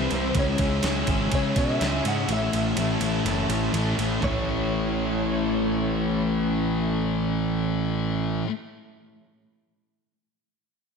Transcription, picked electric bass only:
0.12 0.31 C2 medium
0.35 0.54 C#2 loud
0.60 0.79 C#2 medium
0.84 1.03 C#2 loud
1.08 1.27 G#1 medium
1.32 1.51 C#3 medium
1.57 1.76 B2 medium
1.81 2.00 C#2 loud
2.05 2.24 G#2 loud
2.29 2.48 A1 loud
2.54 2.73 A1 medium
2.77 2.96 A1 loud
3.01 3.20 A1 medium
3.25 3.44 F#1 medium
3.50 3.69 A1 medium
3.74 3.93 A1 loud
3.99 4.18 A1 medium
4.23 8.42 A1 loud

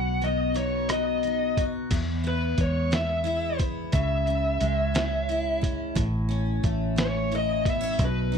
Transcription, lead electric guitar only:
0.00 0.24 F#5 medium
0.24 0.57 D#5 medium
0.57 0.88 C#5 medium
0.90 1.62 D#5 medium
2.28 2.61 B4 medium
2.61 2.91 C#5 medium
2.95 3.57 E5 medium
3.93 5.59 E5 loud
7.01 7.31 C#5 medium
7.36 7.65 D#5 loud
7.70 7.99 E5 loud
8.05 8.38 B4 medium

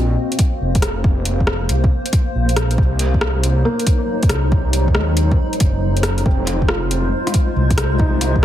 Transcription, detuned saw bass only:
0.00 0.17 A#1 loud
0.61 1.69 F1 medium
1.70 1.90 C2 medium
2.35 2.77 A#1 loud
2.78 3.64 C2 medium
4.30 4.97 C2 medium
4.95 5.16 D#2 medium
5.17 5.38 D#2 medium
5.61 6.25 F#1 medium
6.26 7.12 F1 loud
7.56 8.45 C2 medium

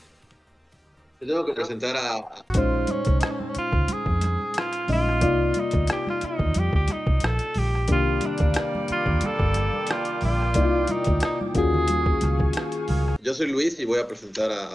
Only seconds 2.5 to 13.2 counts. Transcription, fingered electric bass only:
2.56 2.85 A#1 loud
3.07 3.21 C2 medium
3.56 muted fingered electric bass stroke soft
3.73 3.87 C#2 medium
3.89 muted fingered electric bass stroke soft
4.07 4.36 F2 medium
4.89 5.22 A#1 medium
5.22 5.51 C2 loud
5.74 5.87 D2 medium
6.23 muted fingered electric bass stroke soft
6.40 6.53 D#2 medium
6.56 6.71 F2 medium
6.74 6.87 D2 medium
7.07 7.20 C2 medium
7.24 7.38 A#1 medium
7.57 7.89 A#1 medium
7.89 8.18 C2 medium
8.41 8.54 D2 medium
8.90 muted fingered electric bass stroke soft
9.07 9.20 D#2 medium
9.24 muted fingered electric bass stroke soft
9.40 9.69 G1 medium
10.23 10.56 A#1 medium
10.56 10.85 C2 loud
11.08 11.21 D2 loud
11.56 12.14 D#2 loud
12.23 12.52 C#2 medium
12.90 13.16 C#2 medium

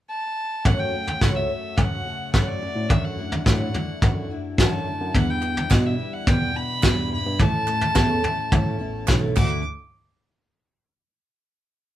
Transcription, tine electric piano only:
0.65 1.11 F#2 medium
1.21 1.44 C#2 medium
1.78 2.01 F#2 medium
2.34 2.68 F#2 medium
2.76 2.87 A2 medium
2.90 3.36 F#2 medium
3.46 3.69 A2 medium
4.02 4.25 F#2 medium
4.58 4.93 F#2 medium
5.00 5.12 F#2 medium
5.15 5.61 E2 medium
5.71 5.94 B2 loud
6.27 6.50 E2 medium
6.83 7.18 E2 medium
7.26 7.37 G2 loud
7.39 7.86 A2 medium
7.96 8.19 E2 medium
8.52 8.75 A2 medium
8.80 9.06 A1 medium
9.08 9.34 B1 medium
9.37 9.63 D2 medium

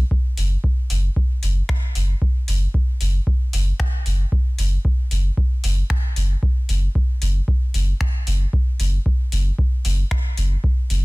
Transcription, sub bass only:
0.37 0.56 F#1 loud
0.90 1.09 F#1 loud
1.43 1.61 F#1 medium
1.95 2.14 F#1 medium
2.48 2.66 F#1 medium
3.01 3.19 F#1 loud
3.53 3.72 F#1 medium
4.06 4.24 F#1 medium
4.59 4.77 F#1 loud
5.11 5.30 F#1 loud
5.64 5.82 F#1 medium
6.16 6.35 F#1 medium
6.69 6.87 F#1 loud
7.22 7.40 F#1 loud
7.74 7.93 F#1 medium
8.27 8.45 F#1 medium
8.80 8.98 F#1 medium
9.32 9.51 F#1 loud
9.85 10.03 F#1 medium
10.37 10.56 F#1 medium
10.90 11.04 F#1 loud

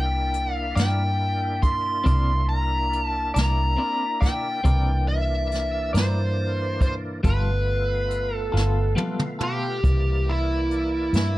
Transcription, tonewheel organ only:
0.00 4.61 A#3 medium
0.00 4.61 D4 medium
0.00 4.62 E4 medium
4.63 7.21 E3 medium
4.63 7.21 A#3 medium
4.63 7.21 D4 medium
7.23 9.81 A3 medium
7.23 9.81 B3 medium
7.23 9.81 F4 medium
9.83 11.38 E3 medium
9.83 11.38 A#3 medium
9.83 11.38 D5 medium

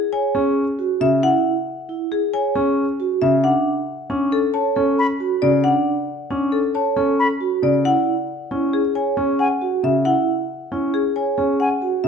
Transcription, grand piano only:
0.35 0.63 C#4 medium
1.01 1.30 C#3 medium
2.55 2.84 C#4 medium
3.22 3.50 C#3 medium
4.10 4.39 C#4 medium
4.76 5.05 C#4 medium
5.42 5.71 C#3 medium
6.30 6.59 C#4 medium
6.96 7.25 C#4 medium
7.62 7.91 C#3 medium
8.51 8.80 C#4 medium
9.17 9.46 C#4 medium
9.83 10.12 C#3 medium
10.72 11.00 C#4 medium
11.38 11.66 C#4 medium
12.04 12.07 C#3 medium

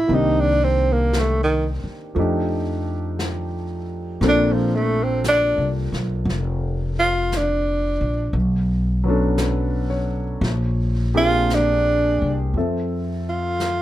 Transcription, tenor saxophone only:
0.00 0.17 E4 medium
0.15 0.42 D#4 medium
0.41 0.65 D4 medium
0.64 0.94 C4 medium
0.93 1.21 A#3 medium
1.20 1.43 A3 medium
1.44 1.66 D#3 medium
4.28 4.54 D4 medium
4.53 4.77 F3 medium
4.76 5.05 A3 medium
5.03 5.22 C4 medium
5.29 5.70 D4 loud
6.99 7.39 F4 medium
7.37 8.38 D4 medium
11.17 11.56 F4 loud
11.55 12.41 D4 loud
13.29 13.82 F4 medium

